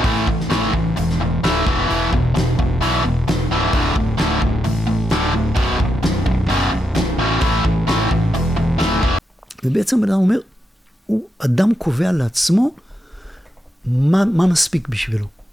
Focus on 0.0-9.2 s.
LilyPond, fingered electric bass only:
\new Staff \with { instrumentName = "Fingered electric bass" } { \clef bass \time 4/4 \key a \mixolydian \tempo 4 = 130 a,,8 a,,8 a,,8 a,,8 e,,4 d,,8 e,,8 | e,,8 e,,8 e,,8 e,,8 b,,8 e,,8 e,,8 cis,,8 | d,,8 d,,8 d,,8 d,,8 a,,4 d,,4 | b,,,8 b,,,8 b,,,8 b,,,8 fis,,8 b,,,8 b,,,8 a,,8 |
a,,8 a,,8 a,,8 a,,8 e,,4 d,,8 e,,8 | }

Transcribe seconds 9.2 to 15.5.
ובעצם בן אדם אומר, הוא אדם קובע לעצמו מה, מה מספיק בשבילו.